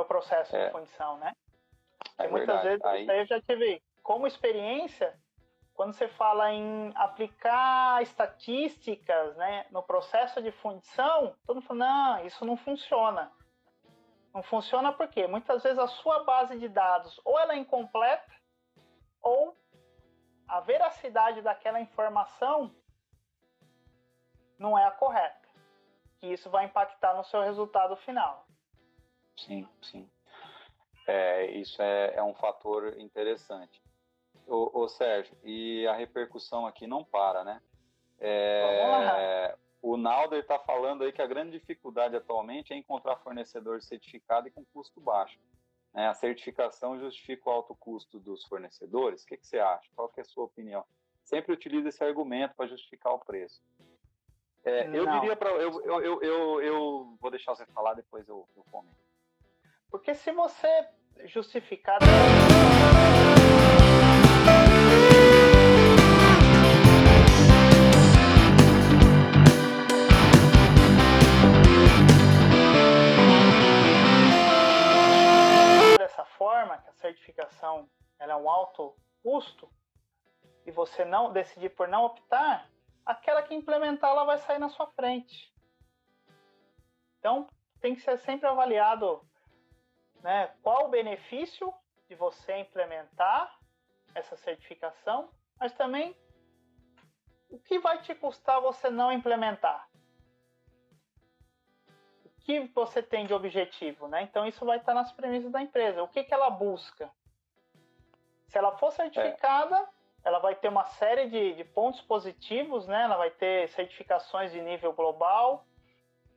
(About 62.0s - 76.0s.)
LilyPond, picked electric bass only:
\new Staff \with { instrumentName = "Picked electric bass" } { \clef bass \time 4/4 \key g \mixolydian \tempo 4 = 138 f,,8 f,,8 f,,8 f,,8 f,,4 f,,8 b,,8 | c,8 c,8 c,8 c,8 d,4 d,8 d,8 | g,,8 g,,8 g,,8 b,,8 c,4 f,,8 fis,,8 | g,,16 g,,16 c,4 g,,16 g,,16 f,8 a,,16 g,,8 g,,8 g,,16 |
g,,8 r16 g,,16 r4. a,,16 g,,16 g,,16 r16 c,16 g,,16 | g,,16 g,,16 c,4 g,,16 g,,16 f,8 a,,16 g,,8 g,,8 g,,16 | r1 | r1 | }